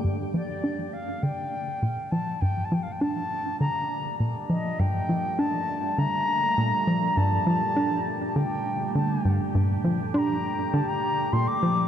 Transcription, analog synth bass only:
\new Staff \with { instrumentName = "Analog synth bass" } { \clef bass \time 4/4 \key g \minor \tempo 4 = 101 g,8 f16 r16 d'8 r8 d8 r8 bes,16 r16 f8 | g,8 f16 r16 d'8 r8 d8 r8 bes,16 r16 f8 | g,8 f16 r16 d'8 r8 d8 r8 bes,16 r16 f8 | g,8 f16 r16 d'8 r8 d8 r8 d8 g,16 r16 |
g,8 f16 r16 d'8 r8 d8 r8 bes,16 r16 f8 | }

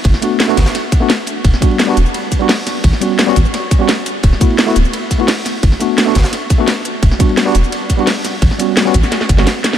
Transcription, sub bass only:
\new Staff \with { instrumentName = "Sub bass" } { \clef bass \time 4/4 \key a \mixolydian \tempo 4 = 172 g,,8 r4 g,,8 r2 | e,,8 r4 e,,8 r2 | a,,8 r4 a,,8 r2 | d,,8 r4 d,,8 r2 |
g,,8 r4 g,,8 r2 | e,,8 r4 e,,8 r2 | a,,8 r4 a,,8 r8 g,,8 r4 | }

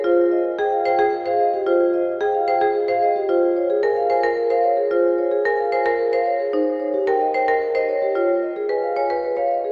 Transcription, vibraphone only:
\new Staff \with { instrumentName = "Vibraphone" } { \time 3/4 \key bes \dorian \tempo 4 = 111 c''16 r16 ees''16 r16 g''16 f''16 g''16 r16 aes'16 f''16 ees''16 g'16 | c''16 r16 ees''16 r16 g''16 f''16 g''16 r16 aes'16 f''16 ees''16 g'16 | c''16 r16 des''16 aes'16 aes''16 f''16 aes''16 r16 bes'16 f''16 des''16 aes'16 | c''16 r16 des''16 aes'16 aes''16 f''16 aes''16 r16 bes'16 f''16 des''16 aes'16 |
c''16 r16 des''16 g'16 g''16 ees''16 g''16 r16 bes'16 ees''16 des''16 g'16 | des''16 r16 ees''16 aes'16 aes''16 f''16 aes''16 r16 ces''16 f''16 ees''16 aes'16 | }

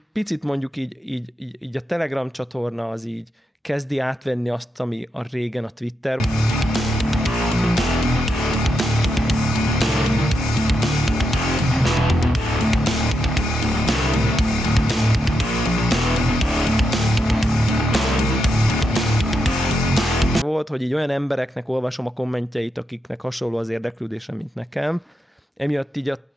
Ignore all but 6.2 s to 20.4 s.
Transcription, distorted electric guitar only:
\new Staff \with { instrumentName = "Distorted electric guitar" } { \clef bass \time 4/4 \key d \minor \tempo 4 = 118 <d, a,>8 <d, a,>16 <d, a,>16 <d, a,>8 <d, a,>16 <d, a,>16 <bes, f bes>8 <bes, f>16 <bes, f>16 <e, b, e>8 <e, b,>16 <e, b,>16 | <d, a, d>8 <d, a,>16 <d, a,>16 <d, a,>8 <d, a,>16 <d, a,>16 <d, a,>8 <d, a,>16 <d, a,>16 <d, a, d>8 <d, a,>16 <d, a,>16 | <d, a,>8 <d, a,>16 <d, a,>16 <d, a,>8 <d, a,>16 <d, a,>16 <f, c f>8 <f, c>16 <f, c>16 <e, b, e>8 <e, b,>16 <e, b,>16 | <d, a, d>8 <d, a,>16 <d, a,>16 <d, a,>8 <d, a,>16 <d, a,>16 <d, a,>8 <d, a,>16 <d, a,>16 <d, a, d>8 <d, a,>16 <d, a,>16 |
<d, a,>8 <d, a,>16 <d, a,>16 <d, a,>8 <d, a,>16 <d, a,>16 <bes, f bes>8 <bes, f>16 <bes, f>16 <e, b, e>8 <e, b,>16 <e, b,>16 | <d, a, d>8 <d, a,>16 <d, a,>16 <d, a,>8 <d, a,>16 <d, a,>16 <d, a,>8 <d, a,>16 <d, a,>16 <d, a, d>8 <d, a,>16 <d, a,>16 | <d, a,>8 <d, a,>16 <d, a,>16 <d, a,>8 <d, a,>16 <d, a,>16 <f, c f>8 <f, c>16 <f, c>16 <e, b, e>8 <e, b,>16 <e, b,>16 | }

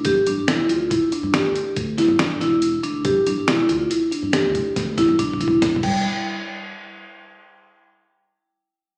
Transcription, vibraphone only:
\new Staff \with { instrumentName = "Vibraphone" } { \time 7/4 \key c \mixolydian \tempo 4 = 140 g'8 d'8 e'8 f'8 e'8 d'8 g'4 r8 e'8 d'8 e'4 d'8 | g'8 d'8 e'8 f'8 e'8 d'8 g'4 r8 e'8 d'8 e'4 g8 | r1. r4 | }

